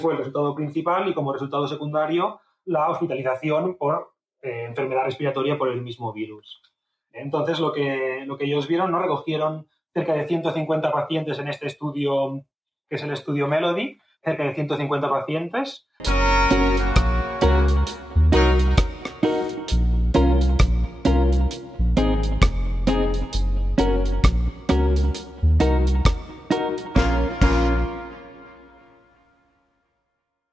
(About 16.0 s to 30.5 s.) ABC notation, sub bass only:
X:1
M:4/4
L:1/16
Q:"Swing 16ths" 1/4=66
K:Bbm
V:1 name="Sub bass" clef=bass
G,,,2 G,,,2 B,,, z D,,2 z E,, C,,2 z4 | B,,,2 C,,2 B,,, z C,,2 z B,,, A,,,2 F,,,4 | G,,,2 G,,,2 B,,, z D,,2 z E,, C,,2 z4 | B,,, z B,,,2 z12 |]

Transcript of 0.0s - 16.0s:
fue el resultado principal y como resultado secundario la hospitalización por eh, enfermedad respiratoria por el mismo virus. Entonces, lo que, lo que ellos vieron, ¿no? recogieron cerca de 150 pacientes en este estudio, que es el estudio Melody, cerca de 150 pacientes,